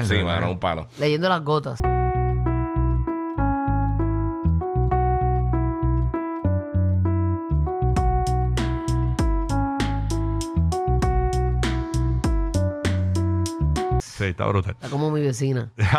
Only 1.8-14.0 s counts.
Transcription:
<<
  \new Staff \with { instrumentName = "Grand piano" } { \time 5/4 \key b \dorian \tempo 4 = 98 fis'4 e'4 e'8 cis'4 e'4 fis'8 | fis'4 e'4 e'8 d'4 e'4 fis'8 | fis'4 e'4 e'8 cis'4 e'4 fis'8 | fis'4 e'4 e'8 d'4 e'4 fis'8 | }
  \new Staff \with { instrumentName = "Fingered electric bass" } { \clef bass \time 5/4 \key b \dorian b,,8 b,,4 b,,8 r8 gis,,16 r16 gis,,4~ gis,,16 e,16 r16 b,,16 | b,,8 b,,4 b,,8 r8 fis,16 r16 fis,4~ fis,16 d,16 r16 b,,16 | b,,8 b,,4 b,,8 r8 gis,,16 r16 gis,,4~ gis,,16 e,16 r16 b,,16 | b,,8 b,,4 b,,8 r8 fis,16 r16 fis,4~ fis,16 d,16 r16 b,,16 | }
  \new DrumStaff \with { instrumentName = "Drums" } \drummode { \time 5/4 r4 r4 r4 r4 r4 | r4 r4 r4 r4 r4 | <hh bd>8 hh8 <hh sn>8 hh8 <hh bd>8 hh8 <hh sn>8 hh8 hh8 hh8 | <hh bd>8 hh8 <hh sn>8 hh8 <hh bd>8 hh8 <hh sn>8 hh8 hh8 <hh sn>8 | }
>>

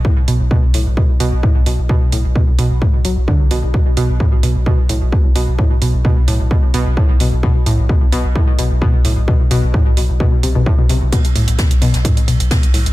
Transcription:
<<
  \new Staff \with { instrumentName = "Synth arpeggio sound" } { \clef bass \time 4/4 \tempo 4 = 130 a,16 r16 b,16 r16 b,16 r16 a,16 r16 b,16 r16 b,16 r16 a,16 r16 b,16 r16 | b,16 r16 a,16 r16 b,16 r16 b,16 r16 a,16 r16 fis16 r16 d16 r16 b,16 r16 | b,16 r16 b,16 r16 a,16 r16 b,16 r16 b,16 r16 a,16 r16 b,16 r16 b,16 r16 | a,16 r16 b,16 r16 b,16 r16 a,16 r16 b,16 r16 b,16 r16 a,16 r16 b,16 r16 |
b,16 r16 a,16 r16 b,16 r16 b,16 r16 a,16 r16 b,16 r16 b,16 r16 a,16 r16 | b,16 r16 b,16 r16 a,16 r16 b,16 r16 b,16 r16 c16 b,16 a,16 b,16 c16 r16 | b,16 r16 a,16 r16 b,16 r16 b,16 r16 a,16 r16 b,16 r16 b,16 r16 a,16 r16 | }
  \new Staff \with { instrumentName = "Sub bass" } { \clef bass \time 4/4 r8 b,,16 b,,16 r16 b,,16 b,,16 b,,16 r8 b,,16 b,,16 r16 b,,16 b,,16 b,,16 | r8 b,,16 b,,16 r16 b,,16 b,,16 b,,16 r8 b,,16 b,,16 r16 b,,16 b,,16 b,,16 | r8 b,,16 b,,16 r16 b,,16 b,,16 b,,16 r8 b,,16 b,,16 r16 b,,16 b,,16 b,,16 | r8 b,,16 b,,16 r16 b,,16 b,,16 b,,16 r8 b,,16 b,,16 r16 b,,16 b,,16 b,,16 |
r8 b,,16 b,,16 r16 b,,16 b,,16 b,,16 r8 b,,16 b,,16 r16 b,,16 b,,16 b,,16 | r8 b,,16 b,,16 r16 b,,16 b,,16 b,,16 r8 b,,16 b,,16 r16 b,,16 b,,16 b,,16 | r8 b,,16 b,,16 r16 b,,16 b,,16 b,,16 r8 b,,16 b,,16 r16 b,,16 b,,16 b,,16 | }
  \new DrumStaff \with { instrumentName = "Drums" } \drummode { \time 4/4 bd8 hho8 bd8 hho8 bd8 hho8 bd8 hho8 | bd8 hho8 bd8 hho8 bd8 hho8 bd8 hho8 | bd8 hho8 bd8 hho8 bd8 hho8 bd8 hho8 | bd8 hho8 bd8 hho8 bd8 hho8 bd8 hho8 |
bd8 hho8 bd8 hho8 bd8 hho8 bd8 hho8 | bd8 hho8 bd8 hho8 bd8 hho8 bd8 hho8 | <hh bd cymr>16 <hh cymr>16 <hho cymr>16 hh16 <hh bd cymr sn>16 hh16 <hho cymr>16 <hh sn>16 <hh bd cymr>16 hh16 <hho cymr>16 <hh cymr>16 <hh bd cymr sn>16 hh16 <hho cymr>16 <hh cymr>16 | }
>>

